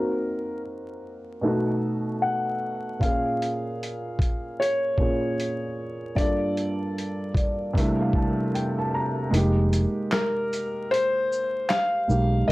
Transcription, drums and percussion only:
3.01 kick, closed hi-hat
3.42 closed hi-hat
3.83 closed hi-hat
4.19 kick, closed hi-hat
4.62 closed hi-hat
4.98 kick
5.40 closed hi-hat
6.16 kick, closed hi-hat
6.57 closed hi-hat
6.98 closed hi-hat
7.34 kick, closed hi-hat
7.75 kick, closed hi-hat
8.13 kick
8.55 closed hi-hat
9.34 closed hi-hat
9.73 closed hi-hat, shaker
10.12 snare, clap, closed hi-hat
10.53 closed hi-hat, shaker
10.94 closed hi-hat
11.32 shaker
11.70 snare, clap, closed hi-hat
12.10 shaker

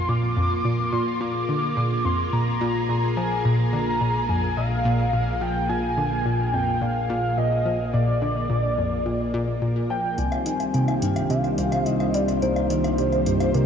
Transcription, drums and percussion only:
10.18 closed hi-hat
10.32 closed hi-hat, low woodblock
10.46 closed hi-hat
10.60 closed hi-hat, low woodblock
10.74 closed hi-hat
10.88 closed hi-hat, low woodblock
11.02 closed hi-hat
11.16 closed hi-hat, low woodblock
11.30 closed hi-hat
11.44 closed hi-hat, low woodblock
11.58 closed hi-hat
11.72 closed hi-hat, low woodblock
11.86 closed hi-hat
12.00 closed hi-hat, low woodblock
12.14 closed hi-hat
12.28 closed hi-hat, low woodblock
12.42 closed hi-hat
12.56 closed hi-hat, low woodblock
12.70 closed hi-hat
12.84 closed hi-hat, low woodblock
12.98 closed hi-hat
13.12 closed hi-hat, low woodblock
13.26 closed hi-hat
13.40 closed hi-hat, low woodblock
13.54 closed hi-hat

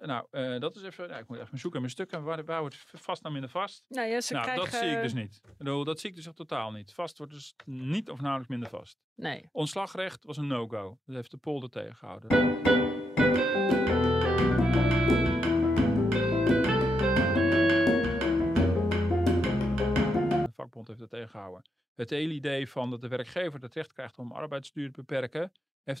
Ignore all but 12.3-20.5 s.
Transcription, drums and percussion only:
12.31 high conga, high timbale, claves
12.65 low bongo, high conga, high timbale, claves
13.17 low bongo, high conga, high timbale, claves
13.34 high bongo, high conga, high timbale, claves
13.54 high conga
13.69 high bongo, high conga, high timbale
13.87 high conga, high timbale, claves
14.04 high bongo, high conga
14.21 high conga, high timbale
14.38 high bongo, low bongo, high conga, high timbale, claves
14.58 high conga
14.73 high bongo, high conga, high timbale
14.90 high bongo, high conga, high timbale, claves
15.08 high bongo, high conga
15.25 high bongo, high timbale
15.43 high bongo, high conga, high timbale, claves
15.60 high bongo, high conga
15.77 high bongo, low bongo, high conga, high timbale, low timbale
15.96 high conga
16.12 high bongo, high conga, high timbale, claves
16.32 high conga
16.47 high bongo, high conga, high timbale
16.64 high conga, high timbale, claves
16.81 high bongo, high conga
16.99 high conga, high timbale
17.16 high bongo, low bongo, high conga, high timbale, low timbale, claves
17.36 high conga
17.52 high bongo, high conga, high timbale
17.70 high bongo, high conga, high timbale, claves
17.87 high bongo, high conga
18.04 high bongo, high timbale
18.21 high bongo, high conga, high timbale, claves
18.39 high bongo, high conga
18.56 high bongo, low bongo, high conga, high timbale, low timbale
18.91 high bongo, high conga, high timbale, claves
19.10 high conga
19.26 high bongo, high conga, high timbale
19.44 high conga, high timbale, claves
19.61 high bongo, high conga
19.78 high conga, high timbale
19.96 high bongo, low bongo, high conga, high timbale, low timbale, claves
20.14 high conga
20.31 high bongo, high conga, high timbale

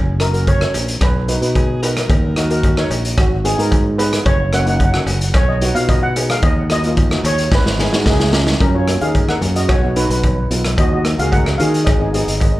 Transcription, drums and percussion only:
0.20 cross-stick, closed hi-hat
0.34 closed hi-hat
0.47 kick, closed hi-hat, cowbell
0.61 cross-stick
0.74 closed hi-hat, cowbell
0.88 closed hi-hat
1.01 kick, cross-stick, closed hi-hat, cowbell
1.28 closed hi-hat
1.42 closed hi-hat
1.55 kick, closed hi-hat, cowbell
1.83 closed hi-hat, cowbell
1.97 cross-stick, closed hi-hat
2.10 kick, closed hi-hat, cowbell
2.36 cross-stick, closed hi-hat
2.50 closed hi-hat
2.63 kick, closed hi-hat, cowbell
2.77 cross-stick
2.91 closed hi-hat, cowbell
3.05 closed hi-hat
3.18 kick, cross-stick, closed hi-hat, cowbell
3.45 closed hi-hat
3.59 closed hi-hat
3.72 kick, closed hi-hat, cowbell
3.99 closed hi-hat, cowbell
4.13 cross-stick, closed hi-hat
4.26 kick, closed hi-hat, cowbell
4.53 cross-stick, closed hi-hat
4.67 closed hi-hat
4.80 kick, closed hi-hat, cowbell
4.94 cross-stick
5.07 closed hi-hat, cowbell
5.21 closed hi-hat
5.34 kick, cross-stick, closed hi-hat, cowbell
5.61 closed hi-hat
5.76 closed hi-hat
5.89 kick, closed hi-hat, cowbell
6.16 closed hi-hat, cowbell
6.30 cross-stick, closed hi-hat
6.42 kick, closed hi-hat, cowbell
6.70 cross-stick, closed hi-hat
6.84 closed hi-hat
6.97 kick, closed hi-hat, cowbell
7.11 cross-stick
7.25 closed hi-hat, cowbell
7.38 closed hi-hat
7.52 kick, snare, cowbell
7.66 snare
7.79 snare
7.93 snare
8.06 kick, snare, cowbell
8.20 snare
8.33 snare, cowbell
8.47 snare
8.60 kick, closed hi-hat, cowbell
8.88 cross-stick, closed hi-hat
9.01 closed hi-hat
9.15 kick, closed hi-hat, cowbell
9.29 cross-stick
9.42 closed hi-hat
9.56 closed hi-hat
9.69 kick, cross-stick, closed hi-hat, cowbell
9.96 closed hi-hat
10.10 closed hi-hat
10.23 kick, closed hi-hat, cowbell
10.51 closed hi-hat
10.65 cross-stick, closed hi-hat
10.78 kick, closed hi-hat, cowbell
11.05 cross-stick, closed hi-hat
11.19 closed hi-hat
11.32 kick, closed hi-hat, cowbell
11.46 cross-stick
11.60 closed hi-hat
11.74 closed hi-hat
11.87 kick, cross-stick, closed hi-hat, cowbell
12.14 closed hi-hat
12.28 closed hi-hat
12.40 kick, closed hi-hat, cowbell

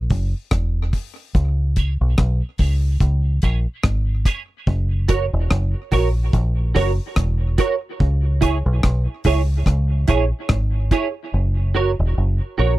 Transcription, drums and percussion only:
0.10 kick, open hi-hat
0.51 kick, cross-stick, hi-hat pedal
0.93 kick, open hi-hat
1.35 kick, hi-hat pedal
1.76 kick, closed hi-hat
2.18 kick, cross-stick
2.58 kick, open hi-hat
3.00 kick, hi-hat pedal
3.42 kick, closed hi-hat
3.83 kick, cross-stick
4.25 kick, cross-stick, closed hi-hat
4.67 kick
5.09 kick, closed hi-hat
5.51 kick, cross-stick
5.92 kick, open hi-hat
6.33 kick, hi-hat pedal
6.76 kick, open hi-hat
7.16 kick, cross-stick, hi-hat pedal
7.58 kick, closed hi-hat
8.00 kick
8.42 kick, closed hi-hat
8.83 kick, cross-stick
9.24 kick, open hi-hat
9.66 kick, cross-stick, hi-hat pedal
10.08 kick, closed hi-hat
10.49 kick, cross-stick
10.91 kick, closed hi-hat

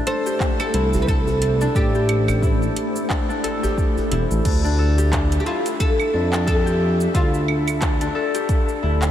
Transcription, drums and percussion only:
0.07 closed hi-hat
0.26 cabasa
0.40 kick, clap, cabasa
0.60 cabasa, claves
0.74 closed hi-hat
0.93 djembe bass, cabasa
1.08 kick, cabasa
1.27 djembe bass, cabasa
1.42 closed hi-hat
1.61 djembe slap, cabasa
1.75 kick, cabasa
1.95 djembe tone, cabasa
2.09 closed hi-hat, claves
2.28 djembe slap, djembe bass, cabasa, claves
2.42 kick, djembe tone, cabasa
2.62 djembe slap, cabasa
2.76 closed hi-hat, djembe slap
2.96 cabasa
3.10 kick, clap, cabasa
3.30 cabasa
3.44 closed hi-hat, djembe slap, djembe tone
3.64 djembe bass, cabasa
3.78 kick, cabasa
3.97 djembe bass, cabasa
4.12 closed hi-hat, djembe tone
4.31 cabasa
4.45 kick, closed hi-hat, crash, cabasa
4.65 cabasa
4.98 closed hi-hat, cabasa
5.13 kick, clap, closed hi-hat, cabasa
5.32 closed hi-hat, cabasa
5.66 closed hi-hat, cabasa
5.80 kick, closed hi-hat, cabasa
6.00 cabasa, claves
6.33 clap, cabasa
6.47 kick, closed hi-hat, cabasa
6.67 cabasa
7.01 cabasa
7.14 kick, closed hi-hat, cabasa
7.34 cabasa
7.48 claves
7.68 closed hi-hat, cabasa, claves
7.82 kick, clap, closed hi-hat, cabasa
8.01 closed hi-hat, cabasa
8.35 closed hi-hat, cabasa
8.49 kick, closed hi-hat, cabasa
8.69 cabasa
9.02 clap, cabasa

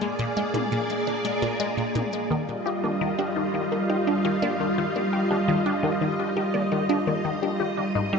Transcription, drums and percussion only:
0.01 closed hi-hat
0.19 closed hi-hat
0.37 closed hi-hat
0.54 closed hi-hat, high tom
0.72 closed hi-hat
0.90 closed hi-hat
1.07 closed hi-hat
1.25 closed hi-hat
1.43 closed hi-hat
1.60 closed hi-hat
1.78 closed hi-hat
1.95 closed hi-hat, high tom
2.13 closed hi-hat

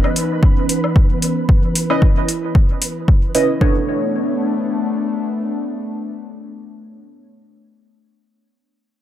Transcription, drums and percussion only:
0.04 low woodblock
0.16 open hi-hat
0.43 kick
0.69 open hi-hat
0.84 low woodblock
0.96 kick
1.22 open hi-hat
1.49 kick
1.75 open hi-hat
1.90 low woodblock
2.02 kick
2.29 open hi-hat
2.55 kick
2.82 open hi-hat
3.08 kick
3.35 open hi-hat
3.61 kick

